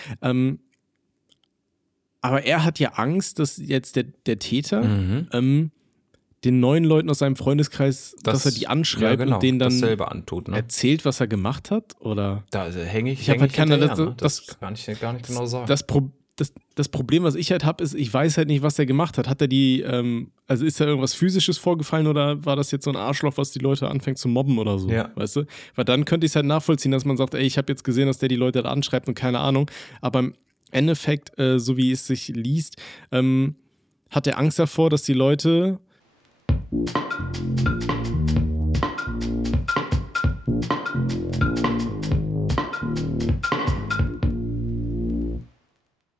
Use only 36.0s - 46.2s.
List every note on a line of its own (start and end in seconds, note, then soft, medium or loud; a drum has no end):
36.49 kick loud
36.72 36.86 A#1 medium
36.87 shaker medium
36.95 cross-stick loud
37.10 claves soft
37.10 shaker soft
37.19 37.65 F1 loud
37.34 shaker medium
37.57 shaker soft
37.66 38.12 A#1 loud
37.66 kick loud
37.66 claves medium
37.81 shaker medium
37.89 cross-stick medium
38.04 shaker soft
38.13 38.59 D#2 medium
38.28 shaker medium
38.36 kick loud
38.60 38.74 D#2 loud
38.74 kick medium
38.74 shaker medium
38.83 cross-stick loud
38.98 claves soft
38.98 shaker soft
39.07 39.52 A#1 loud
39.21 shaker medium
39.45 shaker soft
39.54 kick loud
39.68 claves medium
39.68 shaker medium
39.76 cross-stick loud
39.92 kick loud
39.92 shaker soft
40.15 claves medium
40.15 shaker medium
40.24 kick loud
40.47 40.61 A#1 loud
40.62 shaker medium
40.70 cross-stick loud
40.86 claves soft
40.86 shaker soft
40.94 41.40 F1 loud
41.09 shaker medium
41.33 shaker soft
41.41 41.87 A#1 loud
41.41 kick loud
41.41 claves medium
41.56 shaker medium
41.64 cross-stick loud
41.79 shaker soft
41.88 42.34 G#1 medium
42.03 shaker medium
42.12 kick loud
42.34 42.48 G#1 loud
42.49 kick medium
42.49 shaker medium
42.58 cross-stick loud
42.73 claves soft
42.73 shaker soft
42.81 43.27 D#1 loud
42.96 shaker medium
43.20 shaker soft
43.29 kick loud
43.43 claves medium
43.43 shaker medium
43.52 cross-stick loud
43.67 kick loud
43.67 shaker soft
43.76 43.98 G#1 medium
43.90 claves medium
43.90 shaker medium
43.99 44.15 A#1 loud
43.99 kick loud
44.23 45.36 A#1 loud
44.23 kick loud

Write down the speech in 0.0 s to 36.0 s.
ähm, aber er hat ja Angst, dass jetzt der, der Täter Mhm. ähm, den neuen Leuten aus seinem Freundeskreis, Das- dass er die anschreibt ja, genau, und denen dann antut. Ne? erzählt, was er gemacht hat? Oder Da also hänge ich, Ich hab häng halt keine- das- ne? das- das kann ich gar nicht genau sagen. das, Pro das, das Problem, was ich halt habe, ist, ich weiß halt nicht, was er gemacht hat. Hat er die, ähm, also ist da irgendwas Physisches vorgefallen oder war das jetzt so ein Arschloch, was die Leute anfängt zu mobben oder so? Ja. Weißt du? Weil dann könnte ich es halt nachvollziehen, dass man sagt, ey, ich habe jetzt gesehen, dass der die Leute da anschreibt und keine Ahnung. Aber im Endeffekt, äh, so wie es sich liest, ähm, hat er Angst davor, dass die Leute,